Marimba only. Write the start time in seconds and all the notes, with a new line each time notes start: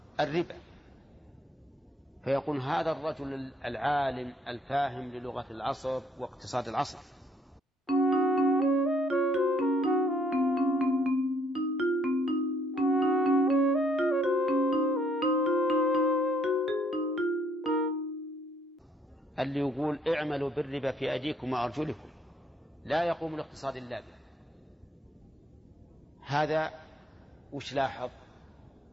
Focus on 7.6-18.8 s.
7.89 C#4
8.12 D#4
8.37 C#4
8.62 C#4
9.10 F4
9.34 F#4
9.59 C#4
9.84 D#4
10.32 C4
10.57 C#4
10.81 C4
11.06 C4
11.55 D#4
11.80 F4
12.04 C4
12.28 D#4
12.78 C#4
13.02 D#4
13.26 C#4
13.50 C#4
13.99 F4
14.24 F#4
14.48 C#4
14.73 D#4
15.22 D#4
15.46 F4
15.70 D#4
15.95 D#4
16.44 F#4
16.68 G#4
16.93 D#4
17.18 F4
17.66 D#4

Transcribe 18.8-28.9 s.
اللي يقول اعملوا بالربا في أيديكم وأرجلكم لا يقوم الاقتصاد إلا به. هذا وش لاحظ؟